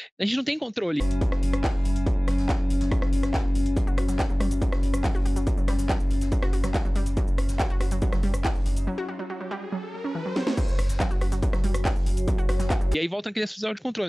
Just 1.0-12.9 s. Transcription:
Already playing: F#3 C#4
1.00 F#1, cross-stick, closed hi-hat, open hi-hat
1.11 F#1, closed hi-hat
1.21 kick, closed hi-hat
1.32 F#1, cross-stick, snare
1.43 F#1, closed hi-hat, open hi-hat
1.53 F#1, cross-stick, closed hi-hat
1.64 kick, snare, clap, closed hi-hat, open hi-hat
1.75 F#1
1.85 F#1, closed hi-hat, open hi-hat
1.96 F#1, closed hi-hat
2.06 kick, closed hi-hat
2.17 F#1
2.27 F#1, cross-stick, snare, closed hi-hat, open hi-hat
2.38 F#1, snare, open hi-hat
2.49 kick, snare, clap, closed hi-hat
2.60 F#1
2.70 F#1, closed hi-hat, open hi-hat
2.80 F#1, snare, closed hi-hat
2.91 kick, cross-stick, closed hi-hat
3.02 F#1, cross-stick, snare
3.13 F#1, closed hi-hat, open hi-hat
3.23 F#1, cross-stick, snare, closed hi-hat
3.34 kick, snare, clap, closed hi-hat
3.45 F#1
3.55 F#1, closed hi-hat, open hi-hat
3.66 F#1, closed hi-hat
3.76 F#3, kick, closed hi-hat, shaker
3.87 F#1 F#4, shaker
3.97 F#1 F#4, cross-stick, closed hi-hat, open hi-hat
4.09 F#1 F#3, snare, closed hi-hat, shaker
4.19 F#3, kick, snare, clap, closed hi-hat, shaker
4.30 F#1 F#3, shaker
4.40 F#1 G3, cross-stick, closed hi-hat, open hi-hat
4.51 F#1, closed hi-hat, shaker
4.61 F#3, kick, closed hi-hat, shaker
4.72 F#1, cross-stick, snare, shaker
4.83 F#1, closed hi-hat, open hi-hat
4.94 F#1, cross-stick, closed hi-hat, shaker
5.04 F#3, kick, snare, clap, closed hi-hat, open hi-hat, shaker
5.15 F#1 F#4, shaker
5.25 F#1 F#4, closed hi-hat, open hi-hat
5.36 F#1 F#3, closed hi-hat, shaker
5.47 F#3, kick, closed hi-hat, shaker
5.57 F#1 F#3, shaker
5.68 F#1 G3, cross-stick, snare, closed hi-hat, open hi-hat
5.78 F#1, snare, open hi-hat, shaker
5.89 F#3, kick, snare, clap, closed hi-hat, shaker
6.00 F#1, shaker
6.10 F#1, closed hi-hat, open hi-hat
6.21 F#1, snare, closed hi-hat, shaker
6.32 F#3, kick, closed hi-hat, shaker
6.42 F#1 F#4, cross-stick, snare, shaker
6.53 F#1 F#4, closed hi-hat, open hi-hat
6.64 F#1 F#3, cross-stick, snare, closed hi-hat, shaker
6.74 F#3, kick, snare, clap, closed hi-hat, shaker
6.85 F#1 F#3, shaker
6.95 F#1 G3, closed hi-hat, open hi-hat
7.06 F#1, closed hi-hat, shaker
7.17 F#3, kick, closed hi-hat, riser, shaker
7.27 F#1, shaker
7.38 F#1, cross-stick, closed hi-hat, open hi-hat
7.49 F#1, snare, closed hi-hat, shaker
7.59 F#3, kick, snare, clap, closed hi-hat, shaker
7.70 F#1 F#4, shaker
7.81 F#1 F#4, cross-stick, closed hi-hat, open hi-hat
7.91 F#1 F#3, closed hi-hat, shaker
8.02 F#3, kick, closed hi-hat, shaker
8.12 F#1 F#3, cross-stick, snare, shaker
8.23 F#1 G3, closed hi-hat, open hi-hat
8.34 F#1, cross-stick, closed hi-hat, shaker
8.44 F#3, kick, snare, clap, closed hi-hat, open hi-hat, shaker
8.55 F#1, shaker
8.66 F#1, closed hi-hat, open hi-hat
8.77 F#1, closed hi-hat, shaker
8.87 F#3
8.98 F#4
9.09 F#4
9.19 F#3
9.30 F#3
9.41 F#3
9.51 G3
9.72 F#3
10.04 C#4
10.15 E3
10.26 F#3
10.36 F#3, snare
10.47 A3, snare
10.57 F#3 C#4 F#4, kick, closed hi-hat, crash, shaker
10.68 F#1, shaker
10.79 F#1, cross-stick, closed hi-hat, open hi-hat
10.89 F#1, snare, closed hi-hat, shaker
11.00 F#3, kick, snare, clap, closed hi-hat, shaker
11.11 F#1 F#4, shaker
11.21 F#1 F#4, cross-stick, closed hi-hat, open hi-hat
11.27 C#5
11.32 F#1 F#3 F#5, closed hi-hat, shaker
11.42 F#3, kick, closed hi-hat, shaker
11.53 F#1 F#3, cross-stick, snare, shaker
11.64 F#1 G3, closed hi-hat, open hi-hat
11.74 F#1, cross-stick, closed hi-hat, shaker
11.85 F#3, kick, snare, clap, closed hi-hat, open hi-hat, shaker
11.96 F#1, shaker
12.06 F#1, closed hi-hat, open hi-hat
12.17 F#1, closed hi-hat, shaker
12.28 F#3, kick, closed hi-hat, shaker
12.38 F#1 F#4, shaker
12.49 F#1 F#4, cross-stick, snare, closed hi-hat, open hi-hat
12.60 F#1 F#3, snare, closed hi-hat, shaker
12.70 F#3, kick, snare, clap, closed hi-hat, shaker
12.81 F#1 F#3, shaker
12.91 F#1

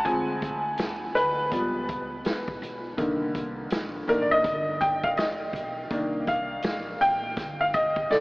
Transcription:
0.04 D2 F3 G#3 C4 G#5, kick, closed hi-hat
0.42 kick, closed hi-hat
0.78 D#2, snare, closed hi-hat
1.15 D2 B4, closed hi-hat
1.51 C#2 F3 G3 B3, kick, closed hi-hat
1.89 kick, closed hi-hat
2.25 B1, snare, closed hi-hat
2.48 kick
2.62 B1, closed hi-hat
2.97 C2 D3 D#3 A#3, kick, closed hi-hat
3.35 kick, closed hi-hat
3.70 A#1, snare, closed hi-hat
4.07 A1 D#3 A#3 D4 A#4, closed hi-hat
4.22 D5
4.31 D#5
4.44 G1, kick, closed hi-hat
4.81 G5, kick, closed hi-hat
5.04 F5, kick
5.17 F1 D#5, snare, closed hi-hat
5.53 B1, kick, closed hi-hat
5.90 C2 D#3 A#3 D4, kick, closed hi-hat
6.27 F5, kick, closed hi-hat
6.62 A#1, snare, closed hi-hat
7.01 A1 G5, closed hi-hat
7.37 G1, kick, snare, closed hi-hat
7.61 F5
7.74 D#5, kick, closed hi-hat
7.96 kick
8.11 A#1 A4 D5, snare

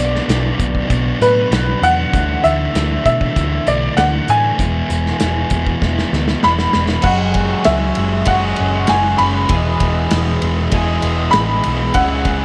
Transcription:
Already playing: B1 B2 F#3 D5
0.00 B3 D4
0.15 snare
0.27 B1 B2 F#3 B3 D4, snare, closed hi-hat
0.58 B1 B2 F#3 B3 D4, kick, closed hi-hat
0.75 kick
0.89 B1 B2 F#3 B3 D4, kick, closed hi-hat
1.20 A2 B2 F#3 B3 D4 B4, closed hi-hat
1.50 B1 B2 F#3 B3 D4, snare, closed hi-hat
1.82 E2 B2 F#3 B3 D4 F#5, closed hi-hat
2.11 D2 D3 E3 A3 D4, kick, closed hi-hat
2.43 D2 D3 E3 A3 D4 E5, closed hi-hat
2.74 D2 D3 E3 A3 D4, snare, closed hi-hat
3.04 B2 D3 E3 A3 D4 E5, kick, closed hi-hat
3.21 kick
3.35 D2 D3 E3 A3 D4, kick, closed hi-hat
3.65 B1 D3 E3 A3 D4 D5, closed hi-hat
3.96 D2 D3 E3 A3 D4 F#5, snare, closed hi-hat
4.28 A2 D3 E3 A3 D4 G#5, closed hi-hat
4.58 E1 E3 G#3 B3 E4, kick, closed hi-hat
4.90 E1 E3 G#3 B3 E4, closed hi-hat
5.06 snare
5.20 E1 E3 G#3 B3 E4, snare, closed hi-hat
5.50 E1 E3 G#3 B3 E4, kick, closed hi-hat
5.66 kick
5.82 E1 E3 G#3 B3 E4, kick, snare
5.99 snare
6.12 D2 E3 G#3 B3 E4, snare
6.28 snare
6.43 E1 E3 G#3 B3 E4 B5, snare
6.59 snare
6.73 E1 E3 G#3 B3 E4, snare
6.89 snare
7.02 F#1 F#3 G#3 C#4 F#4 G#4 F#5, kick, crash
7.34 G#3, kick, ride
7.64 C#2 F#3 E5, snare, ride
7.95 F#1 G#3, ride
8.24 F#1 F#3 G#3 C#4 F#4 F#5, kick, ride
8.56 F#1 C#4, ride
8.87 F#1 G#3 G#5, snare, ride
9.18 F#1 C#4 B5, ride
9.48 E1 E2 B2 E3 G#3 B3 G#4 E5, kick, ride
9.80 E1 G#3, kick, ride
10.11 E1 E3, snare, ride
10.42 E1 G#3, ride
10.72 E1 E2 B2 E3 G#3 B3 E4 G#4, kick, ride
11.02 E1 B3, ride
11.31 A1 G#3 B5, snare, ride
11.63 B1 B3, ride
11.94 C#2 C#3 E3 G#3 C#4 E4 F#5, kick, ride
12.25 G#3, kick, ride

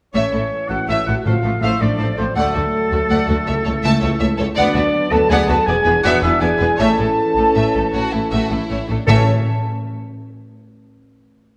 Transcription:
0.14 A1 A2 E3 A3 C#4 C#5 E5
0.32 A1 A2 A3 E4 A4
0.69 A1 A2 A3 E4 F#4 A4 F#5
0.88 A1 A2 A3 E4 C#5 E5
1.06 A1 A2 A3 E4 F#4 A4 F#5
1.24 A1 A2 F3 A3 F4 A4 C5 F5
1.43 A1 A2 A3 F4 A4
1.61 A1 A2 A3 E4 C5 E5 F5
1.79 A1 A2 A3 D4 F4 A4 D5
1.99 A1 A2 A3 A4 C5
2.17 A1 A2 A3 C4 F4 A4 C5
2.35 D2 F#3 A3 A4 D5 F#5
2.54 D2 A3 F#4 A4
2.91 D2 A3 F#4 A4
3.09 D2 A3 D5 F#5
3.27 D2 A3 F#4 A4
3.46 C#2 E3 A3 C#5 E5
3.65 C#2 A3 A4 C#5
3.83 C#2 A3 E5 A5
4.01 C#2 A3 A4 C#5
4.19 C#2 A3 C#5 E5
4.38 C#2 A3 A4 C#5
4.55 D2 F#3 B3 D4 D5 F#5
4.74 D2 B3 F#4 B4
5.10 D2 B3 F#4 A4 B4 A5
5.29 D2 B3 G#4 D5 F#5 G#5
5.48 D2 B3 F#4 A4 B4 A5
5.66 E1 E2 E3 B3 D4 G#4 B4 D5 G#5
5.85 E1 E2 B3 G#4 B4
6.03 E1 E2 B3 F#4 D5 E5 F#5
6.22 E1 E2 B3 E4 G#4 B4 E5
6.41 E1 E2 B3 G#4 B4 D5 G#5
6.59 E1 E2 B3 G#4 B4
6.77 A1 A2 A3 C#4 A4 C#5 E5 A5
6.97 A1 A2 A3 E4 A4
7.36 A1 A2 A3 C#4 A4
7.55 A1 A2 A3 E5
7.75 A1 A2 A3 A4
7.93 A1 A2 A3 F#4 C#5
8.12 A1 A2 A3 E4 A4
8.30 A1 A2 A3 F#4 E5
8.50 A1 A2 A3 E4 A4
8.70 A1 A2 A3 C#5
8.88 A1 A2 A3 D4 A4
9.07 A1 A2 E3 A3 C#4 A4 C#5 E5 A5

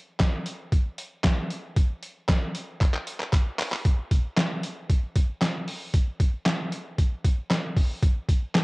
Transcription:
0.20 kick, snare, clap, closed hi-hat
0.46 closed hi-hat
0.72 kick, closed hi-hat
0.98 closed hi-hat
1.24 kick, snare, clap, closed hi-hat
1.50 closed hi-hat
1.76 kick, closed hi-hat
2.02 closed hi-hat
2.29 kick, snare, clap, closed hi-hat
2.55 closed hi-hat
2.81 kick, clap, closed hi-hat
2.94 clap
3.07 closed hi-hat
3.20 clap
3.33 kick, clap, closed hi-hat
3.59 clap, open hi-hat
3.72 clap
3.85 kick, closed hi-hat
4.11 kick, closed hi-hat
4.37 snare, clap, closed hi-hat
4.63 closed hi-hat
4.90 kick, closed hi-hat
5.16 kick, closed hi-hat
5.42 snare, clap, closed hi-hat
5.68 open hi-hat
5.94 kick, closed hi-hat
6.20 kick, closed hi-hat
6.46 snare, clap, closed hi-hat
6.72 closed hi-hat
6.98 kick, closed hi-hat
7.24 kick, closed hi-hat
7.51 snare, clap, closed hi-hat
7.77 kick, open hi-hat
8.03 kick, closed hi-hat
8.29 kick, closed hi-hat
8.55 snare, clap, closed hi-hat

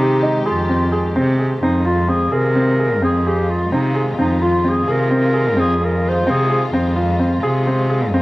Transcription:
Already playing: C3 D#3 G#3 D#4 G4
0.00 G4
0.23 D#4
0.46 F2 F4 G#4
0.69 C4
0.92 G#4
1.16 C3 C4
1.39 G#4
1.62 F2 D#3 G#3 C4 D#4 F4
1.85 F4
2.09 C4 G#4
2.32 C3 G#4 A#4
2.55 C4
2.79 G#4
3.01 F2 C4 G#4
3.26 G4 G#4
3.49 F4
3.71 C3 C4 D#4
3.95 G#4
4.18 F2 C4 D#4
4.42 F4
4.65 C4 G#4
4.88 C3 G#4 A#4
5.11 C4
5.34 G#4
5.57 F2 C4 G#4
5.81 G#4
5.85 A#4
6.09 C5
6.27 C3 C4 G#4
6.50 G#4
6.73 F2 C4
6.96 F4
7.19 C4
7.43 C3 G#4
7.67 C4
7.90 G#4
8.12 F2 C4

